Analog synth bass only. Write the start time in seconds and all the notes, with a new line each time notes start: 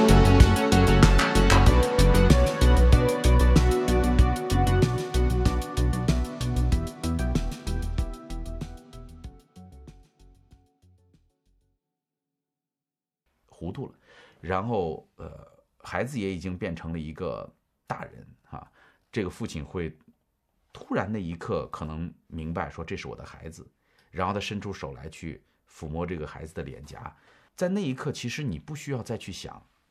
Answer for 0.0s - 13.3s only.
0.09 F#1
0.24 F#1
0.40 F#1
0.72 F#1
0.88 F#1
1.03 F#1
1.35 F#1
1.51 F#1
1.67 B1
1.98 F#1
2.14 F#1
2.30 B1
2.61 B1
2.77 B1
2.93 B1
3.24 B1
3.40 B1
3.56 B1
3.88 B1
4.03 B1
4.19 B1
4.51 F#1
4.67 F#1
4.82 B1
5.14 B1
5.30 B1
5.45 B1
5.77 B1
5.93 B1
6.09 B1
6.40 B1
6.56 B1
6.72 E1
7.03 E2
7.19 B1
7.35 E1
7.66 E1
7.82 E1
7.98 E1
8.30 E1
8.45 E1
8.61 E1
8.93 E1
9.09 E1
9.24 F#1
9.56 F#2
9.72 C#2
9.88 F#1
10.19 F#1
10.35 F#1
10.52 F#1
10.82 F#2
10.98 F#2
11.14 E1
11.45 F#1
11.61 F#1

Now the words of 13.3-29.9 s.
糊涂了，然后呃，孩子也已经变成了一个大人啊，这个父亲会突然那一刻可能明白说这是我的孩子，然后他伸出手来去。抚摸这个孩子的脸颊，在那一刻，其实你不需要再去想，